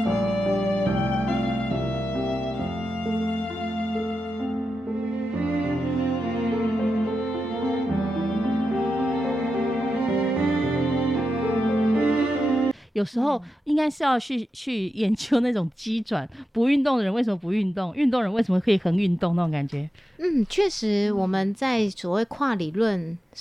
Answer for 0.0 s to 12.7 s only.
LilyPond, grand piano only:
\new Staff \with { instrumentName = "Grand piano" } { \time 3/4 \key f \major \tempo 4 = 72 bes,,8 <d' g'>8 c,8 <c' f'>8 c,8 <c' g'>8 | f,8 a8 f'8 a'8 c'8 a8 | \tuplet 3/2 { f,8 c8 c'8 f'8 a'8 c''8 a'8 f'8 c'8 } | \tuplet 3/2 { e,8 e8 c'8 g'8 c'8 c''8 g'8 c'8 g8 } |
\tuplet 3/2 { f,8 c8 c'8 f'8 a'8 c''8 a'8 f'8 c'8 } | }